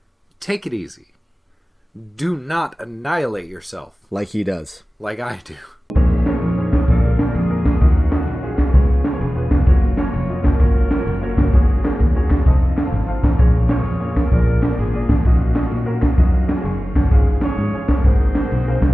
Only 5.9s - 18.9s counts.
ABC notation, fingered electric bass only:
X:1
M:4/4
L:1/8
Q:"Swing" 1/4=129
K:Bbm
V:1 name="Fingered electric bass" clef=bass
B,,,2 F,,2 B,,,2 F,,2 | E,,2 B,,,2 D,,2 _F,,, =F,,, | G,,,2 F,,, G,,, A,,,2 G,,, =G,,, | A,,,2 E,,2 F,,,2 A,,, =A,,, |
B,,,2 F,,2 B,,,2 A,,, =A,,, | B,,,2 B,,2 G,,2 G,,, =G,,, | A,,,2 A,,2 A,,,2 _C,, =C,, |]